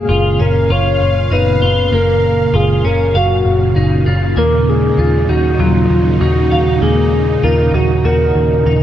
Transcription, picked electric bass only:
0.09 0.36 F#1 medium
0.40 0.67 F#1 medium
0.70 0.97 F#1 medium
1.00 1.27 F#1 medium
1.31 1.58 F#1 medium
1.61 1.89 F#1 medium
1.92 2.46 F#1 loud
2.53 2.80 F#1 medium
2.84 3.11 F#1 medium
3.15 3.42 F#1 medium
3.45 3.72 F#1 medium
3.76 4.03 F#1 medium
4.06 4.33 F#1 medium
4.37 4.91 D#2 medium
4.98 5.25 D#2 medium
5.29 5.56 D#2 medium
5.59 5.86 D#2 medium
5.90 6.17 D#2 medium
6.20 6.48 D#2 medium
6.51 6.78 D#2 medium
6.82 7.36 D#2 medium
7.43 7.70 D#2 medium
7.74 8.01 D#2 medium
8.04 8.31 D#2 medium
8.35 8.62 D#2 medium
8.66 8.83 D#2 medium

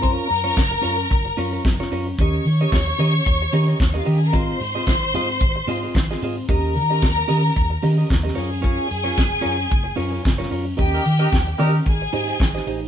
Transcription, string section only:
0.00 1.87 A#4 loud
0.00 1.88 A#5 loud
2.18 3.90 C#5 loud
2.18 3.90 C#6 loud
3.97 4.07 F4 soft
3.97 4.07 F5 medium
4.06 4.15 G4 medium
4.06 4.15 G5 medium
4.16 4.25 G#4 medium
4.16 4.25 G#5 medium
4.25 4.34 A#4 medium
4.25 4.34 A#5 medium
4.35 6.19 C5 loud
4.35 6.19 C6 loud
6.48 8.07 A#4 medium
6.48 8.07 A#5 loud
8.36 10.48 G#4 medium
8.36 10.48 G#5 loud
10.78 11.57 G4 medium
10.78 11.57 G5 loud
11.85 12.65 G#4 medium
11.85 12.65 G#5 loud

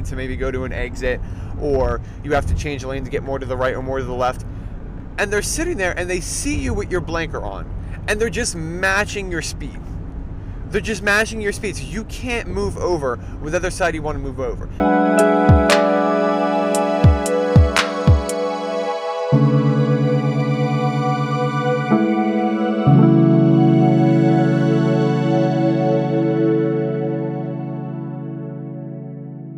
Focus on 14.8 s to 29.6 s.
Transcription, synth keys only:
14.80 15.39 F#3 medium
14.80 15.39 G#3 medium
14.80 15.40 D4 medium
14.80 15.20 G#4 medium
14.80 15.16 B4 medium
14.80 15.18 E5 loud
14.80 15.20 F#5 loud
15.18 15.67 G#4 medium
15.18 15.72 E5 medium
15.69 21.88 G#4 medium
15.69 21.87 D5 medium
19.32 20.84 C#3 medium
19.32 20.84 D3 medium
19.32 20.84 A3 medium
21.91 22.90 G#3 medium
21.91 22.91 A3 medium
21.91 22.91 E4 medium
22.87 27.29 C#3 medium
22.91 27.33 E3 medium
22.95 27.37 F#3 medium
22.95 27.41 A3 medium
23.03 27.45 E4 medium

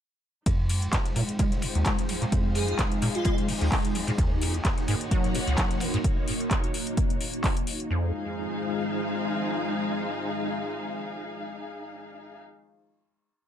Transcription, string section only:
0.46 6.04 D#4 medium
0.97 4.93 G#4 medium
2.03 4.18 F5 medium
5.03 6.04 C#5 medium
5.03 6.04 F#5 medium
7.90 12.38 D#4 medium
7.98 12.38 G#4 medium
8.05 12.38 F5 medium

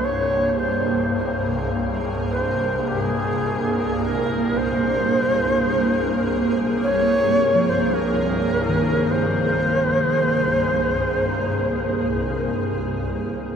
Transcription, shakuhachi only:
0.05 0.60 C#5 loud
0.59 1.16 C5 medium
1.17 1.70 C5 medium
2.31 2.89 C5 loud
2.88 3.01 G4 medium
3.01 4.03 G#4 medium
4.01 4.59 A#4 loud
4.57 6.56 C5 loud
6.83 7.71 C#5 loud
7.69 7.95 C5 loud
7.94 9.12 A#4 loud
9.11 12.49 C5 loud

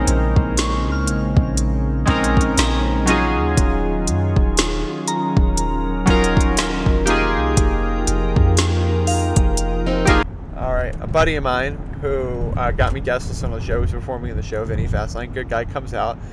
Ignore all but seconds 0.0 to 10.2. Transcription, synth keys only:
0.00 0.82 G#3 medium
0.00 0.83 C4 medium
0.00 0.83 C#4 medium
0.00 0.84 D#4 medium
0.00 3.10 E4 medium
0.00 0.85 A#4 medium
0.00 3.09 C5 medium
2.06 2.69 G#3 medium
2.06 2.70 C4 medium
2.06 2.71 C#4 medium
2.06 2.71 D#4 medium
2.10 2.72 A#4 loud
3.06 4.68 F#3 medium
3.06 4.69 C#4 medium
3.06 4.69 D#4 medium
3.06 4.70 F4 medium
3.10 4.70 G#4 loud
6.06 6.70 F#3 medium
6.06 6.70 C#4 medium
6.06 6.71 D#4 medium
6.06 6.71 F4 medium
6.10 6.72 A#4 loud
7.06 8.69 A#3 medium
7.06 8.69 D#4 medium
7.06 8.70 F4 medium
7.06 8.68 G4 medium
7.10 8.71 G#4 loud
10.05 10.23 A#3 medium
10.05 10.23 D#4 medium
10.05 10.23 F4 medium
10.05 10.23 G4 medium
10.10 10.23 G#4 loud

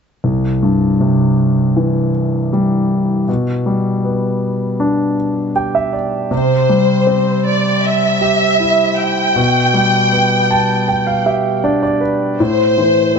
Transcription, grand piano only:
0.24 3.24 C2 soft
0.63 2.10 G2 soft
1.01 2.49 C3 soft
1.76 3.24 E3 soft
2.53 3.26 G3 soft
3.28 6.28 B2 soft
3.66 5.14 G3 soft
4.04 5.52 B3 soft
4.80 6.28 D4 soft
5.56 6.30 G4 soft
5.56 5.74 G5 medium
5.75 5.93 E5 medium
5.93 6.29 D5 soft
6.31 9.31 C3 soft
6.69 8.18 G3 soft
7.07 8.55 C4 soft
8.21 9.32 G4 soft
8.60 9.34 E4 soft
9.36 12.36 B2 soft
9.74 11.22 G3 soft
10.12 11.60 B3 soft
10.51 10.86 A5 medium
10.88 11.06 G5 medium
11.07 11.25 F5 soft
11.26 12.36 G4 soft
11.26 11.61 E5 soft
11.64 12.37 D4 soft
11.64 11.81 D5 medium
11.83 12.00 D5 medium
12.01 12.36 B4 soft
12.40 13.19 A2 medium
12.78 13.19 E3 soft
13.16 13.19 C4 soft

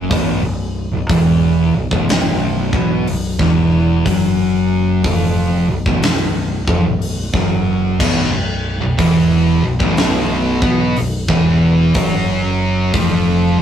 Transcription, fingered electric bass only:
0.11 0.41 B0 medium
0.45 0.90 B0 medium
0.93 1.09 B0 medium
1.10 1.70 E1 loud
1.75 1.91 B0 medium
1.91 2.69 B0 medium
2.73 3.05 B1 loud
3.09 3.38 B0 medium
3.40 4.02 E1 loud
4.06 5.00 F#1 medium
5.05 5.65 F1 medium
5.70 5.85 B0 medium
5.86 6.02 B0 medium
6.04 6.64 B0 medium
6.68 6.84 F1 medium
6.86 7.31 B0 medium
7.34 7.96 F#1 loud
8.00 8.30 B0 medium
8.34 8.79 B0 medium
8.84 8.98 B0 medium
8.99 9.60 E1 medium
9.66 9.80 B0 medium
9.81 10.58 B0 loud
10.63 10.94 B1 medium
10.98 11.28 B0 medium
11.29 11.91 E1 loud
11.95 12.90 F#1 medium
12.94 13.55 F1 medium

